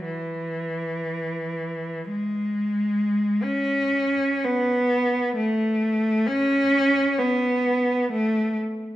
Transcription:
cello
0.04 E3
2.11 G#3
3.43 C#4
4.44 B3
5.36 A3
6.26 C#4
7.18 B3
8.11 A3

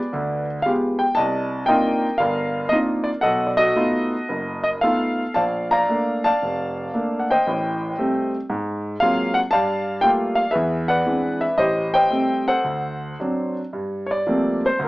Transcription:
grand piano
Already playing: B4 D5
0.13 D2 D3
0.62 G#3 B3 F4 G4 F5
0.99 G5
1.15 C2 D5 D#5 A5
1.66 A#3 C4 D4 D#4 F4 A#4 D#5 G5
2.18 G1 A#4 D5 F5
2.69 A#3 C4 D4 D#4 F4 D#5
3.04 D5
3.21 B1 A4 D#5 F#5
3.47 D5
3.57 F#4 A4 D#5
3.76 A3 B3 D#4 F4
4.29 F#1
4.64 D#5
4.81 A3 B3 D#4 F4 A4 F5
5.34 A#1 D5 F5 A5
5.71 D5 F5 A#5
5.89 A3 A#3 D4
6.24 D5 F5 A5
6.42 F1
6.94 A3 A#3 D4
7.19 F#5
7.30 C5 D#5 G5
7.47 A1 A2
7.98 G3 A3 C4
8.50 G#2
9.00 F#3 G#3 A#3 C4 F4 F5
9.34 F#5
9.51 G2 D5 F5 A5
10.01 G3 A3 A#3 F4 G5
10.35 F5
10.51 G#4 B4 E5
10.55 E2
10.88 B4 D5 F#5
11.06 E3 G#3 C4 D4
11.41 E5
11.58 A1 G4 C5 D#5
11.94 C5 D#5 G5
12.10 G3 A3 C4
12.48 A4 C5 F#5
12.64 D2
13.20 F#3 C4 D4
13.73 G2
14.06 C#5
14.11 D5
14.27 F3 G3 A3 A#3 C4
14.66 C5
14.79 D2
14.84 A#4

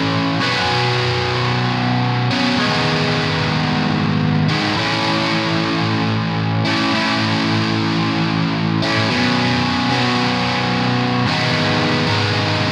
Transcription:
overdriven electric guitar
Already playing: A2 E3 A3 C#4 E4
0.40 B2 F#3 B3 C#4
2.31 B2 F#3 B3 C#4
2.57 G#2 D#3 G#3 B3 D#4
4.49 G#2 D#3 G#3 B3 D#4
4.76 A2 E3 A3 C#4 E4
6.65 A2 E3 A3 C#4 E4
6.92 A2 E3 A3 C#4 E4
8.82 A2 E3 A3 C#4 E4
9.09 B2 F#3 B3 C#4
9.90 B2 F#3 B3 C#4
11.26 G#2 D#3 G#3 B3 D#4
12.07 G#2 D#3 G#3 B3 D#4

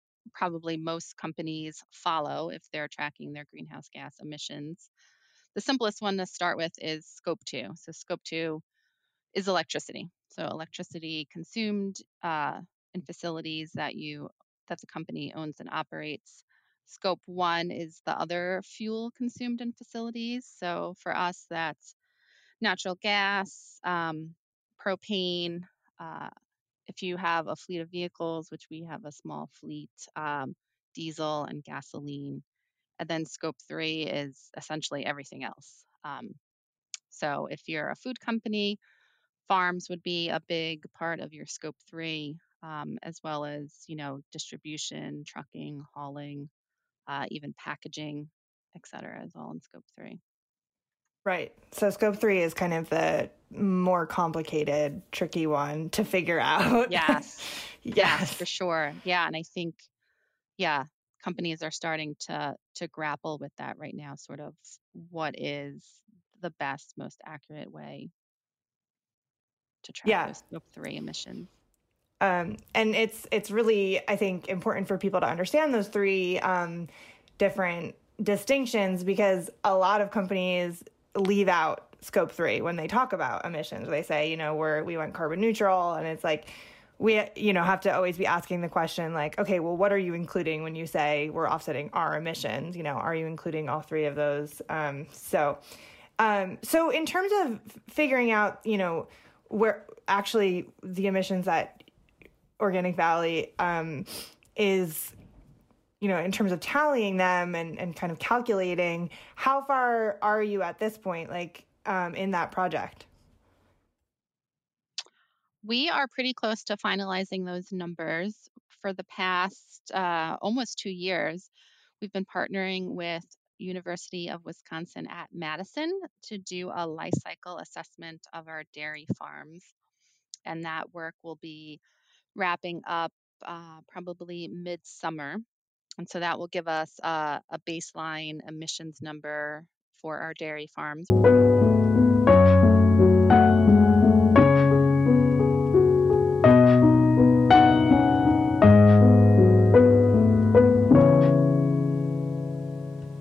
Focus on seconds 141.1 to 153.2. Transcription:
grand piano
Already playing: G#2 F#3 B3 G#4
141.24 B3 B4
141.61 A3
141.95 B3
142.27 F#2 C#5
142.63 A3
142.99 F#3
143.30 A3 F#5
143.67 G#3
144.02 A3
144.36 C#3 C#5
144.71 G#4
145.06 B3
145.39 G#4
145.74 F#4
146.10 G#4
146.44 B2 D#5
146.82 D#4
147.17 B3
147.51 D#4 F#5
147.91 C#4
148.25 D#4
148.62 G#2 D#5
149.00 B3
149.37 F#3
149.74 B3 B4
150.14 A3
150.55 B3 B4
150.91 C#3 E3 B3
150.95 E4 C#5

